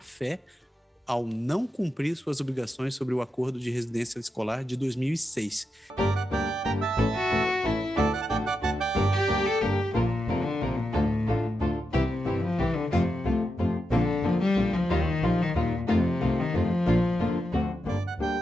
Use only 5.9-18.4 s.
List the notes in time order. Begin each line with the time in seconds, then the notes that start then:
5.98 G1 D3 G3 A#3 D4 G4 A#4 D5
6.15 D5 F#5
6.30 D2 D3 G3 A#3 D4 G4 A#4 D5 G5
6.64 G1 D3 G3 A#3 D4 G4 A#4 G5 A#5
6.81 E5 A5
6.97 A1 E3 A3 C#4 E4 A4
7.15 F#4
7.30 E1 E3 A3 C#4 E4 A4
7.63 A1 E3 A3 C#4 E4 A4
7.96 D2 D3 A3 D4 F#4 A4 D5
8.13 D5 F#5
8.21 F#5 A5
8.29 A1 D3 A3 D4 F#4 A4 D5 G5
8.46 D5 F#5
8.61 D2 D3 A3 D4 F#4 A4 F#5 A5
8.80 D5 G5
8.95 G1 D3 G3 A#3 D4 G4 A#4
9.13 G4
9.28 D2 D3 G3 A#3 D4 G4 A#4
9.46 A4
9.61 G1 D3 G3 A#3 D4 G4 A#4
9.93 A#1 A#2 D3 A#3 D4 F4 A#4
10.28 F1 C3 D3 A#3 D4 F4 A#4
10.44 D3
10.60 A#1 C3 D3 A#3 D4 F4 A#4
10.79 A#2
10.93 D2 A2 D3 A3 D4 F4 A4
11.27 A1 D3 A3 D4 F4 A4
11.60 D2 D3 A3 D4 F4 A4
11.93 C2 C3 E3 G3 C4 E4 G4
12.25 G1 C3 E3 G3 C4 E4 G4
12.41 F3
12.58 C2 C3 E3 G3 C4 E4 G4
12.75 D3
12.91 F2 C3 F3 A3 C4 F4
13.24 C2 C3 F3 A3 C4 F4
13.58 F2 C3 F3 A3 C4 F4
13.91 A#1 D3 A#3 C4 D4 F4
14.23 F1 D3 F3 A#3 C4 D4 F4
14.40 G3
14.56 A#1 D3 A#3 C4 D4 F4
14.73 C#2 F3
14.89 D#2 D#3 G3 D#4 F4
15.22 A#1 D#3 F3 G3 D#4 F4
15.42 D#3
15.55 D#2 A#2 D#3 G3 D#4 F4
15.72 D#2
15.88 F2 C3 D#3 A3 C4 D#4 F4
16.21 C2 C3 D#3 A3 C4 D#4 F4
16.40 D#3
16.53 F2 C3 D#3 F3 A3 C4 D#4 F4
16.86 A#1 D3 A#3 D4 F4
17.19 F1 D3 A#3 D4 F4
17.53 D2 D3 A3 C4 D4 F#4
17.85 G1 D3 G3 A#3 D4 G4 D5
18.07 F#5
18.19 D2 D3 G3 A#3 D4 G4 G5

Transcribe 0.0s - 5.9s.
fé ao não cumprir suas obrigações sobre o acordo de residência escolar de 2006,